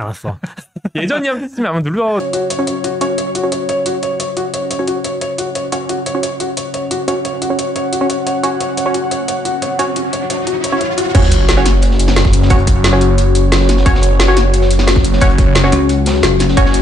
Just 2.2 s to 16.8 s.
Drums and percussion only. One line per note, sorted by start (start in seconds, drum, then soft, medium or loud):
2.33 closed hi-hat medium
2.50 closed hi-hat medium
2.67 closed hi-hat medium
2.84 closed hi-hat medium
3.01 closed hi-hat medium
3.18 closed hi-hat medium
3.35 closed hi-hat medium
3.52 closed hi-hat medium
3.69 closed hi-hat medium
3.86 closed hi-hat medium
4.03 closed hi-hat medium
4.20 closed hi-hat medium
4.37 closed hi-hat medium
4.54 closed hi-hat medium
4.71 closed hi-hat medium
4.88 closed hi-hat medium
5.04 closed hi-hat medium
5.21 closed hi-hat medium
5.38 closed hi-hat medium
5.55 closed hi-hat medium
5.72 closed hi-hat medium
5.89 closed hi-hat medium
6.06 closed hi-hat medium
6.23 closed hi-hat medium
6.40 closed hi-hat medium
6.57 closed hi-hat medium
6.74 closed hi-hat medium
6.91 closed hi-hat medium
7.08 closed hi-hat medium
7.25 closed hi-hat medium
7.42 closed hi-hat medium
7.59 closed hi-hat medium
7.76 closed hi-hat medium
7.93 closed hi-hat medium
8.10 closed hi-hat medium
8.27 closed hi-hat medium
8.44 closed hi-hat medium
8.60 closed hi-hat medium
8.77 closed hi-hat medium
8.94 closed hi-hat medium
9.11 closed hi-hat medium
9.28 closed hi-hat medium
9.45 closed hi-hat medium
9.62 closed hi-hat medium
9.79 closed hi-hat medium
9.96 closed hi-hat medium
10.13 closed hi-hat medium
10.30 closed hi-hat medium
10.47 closed hi-hat medium
10.64 closed hi-hat loud
10.81 closed hi-hat medium
10.98 closed hi-hat medium
11.15 kick loud
11.15 closed hi-hat medium
11.15 crash loud
11.23 snare soft
11.31 closed hi-hat medium
11.31 closed hi-hat loud
11.48 snare loud
11.48 closed hi-hat medium
11.57 closed hi-hat soft
11.65 snare medium
11.65 closed hi-hat medium
11.65 closed hi-hat loud
11.82 closed hi-hat medium
11.91 snare soft
11.99 closed hi-hat medium
11.99 closed hi-hat loud
12.08 snare medium
12.16 snare loud
12.16 closed hi-hat medium
12.25 kick loud
12.25 snare medium
12.33 closed hi-hat medium
12.33 closed hi-hat loud
12.42 snare soft
12.50 kick loud
12.50 closed hi-hat medium
12.59 closed hi-hat soft
12.67 kick loud
12.67 closed hi-hat loud
12.67 closed hi-hat medium
12.84 snare loud
12.84 closed hi-hat medium
13.01 closed hi-hat loud
13.01 closed hi-hat medium
13.18 closed hi-hat medium
13.35 closed hi-hat loud
13.35 closed hi-hat medium
13.52 snare loud
13.52 closed hi-hat medium
13.60 snare soft
13.69 snare medium
13.69 closed hi-hat loud
13.69 closed hi-hat medium
13.77 snare soft
13.86 kick loud
13.86 closed hi-hat medium
13.95 snare medium
14.01 closed hi-hat medium
14.03 closed hi-hat medium
14.19 snare loud
14.19 closed hi-hat medium
14.28 closed hi-hat soft
14.37 snare medium
14.37 closed hi-hat medium
14.53 closed hi-hat medium
14.62 snare soft
14.71 closed hi-hat medium
14.79 snare medium
14.87 snare loud
14.87 closed hi-hat medium
14.95 kick loud
14.95 snare medium
15.04 closed hi-hat medium
15.13 snare soft
15.20 kick loud
15.20 closed hi-hat medium
15.29 closed hi-hat soft
15.38 kick loud
15.38 closed hi-hat medium
15.55 snare loud
15.55 closed hi-hat loud
15.55 closed hi-hat medium
15.72 closed hi-hat medium
15.89 closed hi-hat medium
16.06 snare loud
16.06 closed hi-hat medium
16.15 closed hi-hat soft
16.23 snare loud
16.23 closed hi-hat medium
16.39 snare soft
16.39 closed hi-hat medium
16.48 snare soft
16.57 kick loud
16.57 closed hi-hat medium
16.66 snare soft
16.74 closed hi-hat medium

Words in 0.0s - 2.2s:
않았어. 예전이었으면 아마 눌러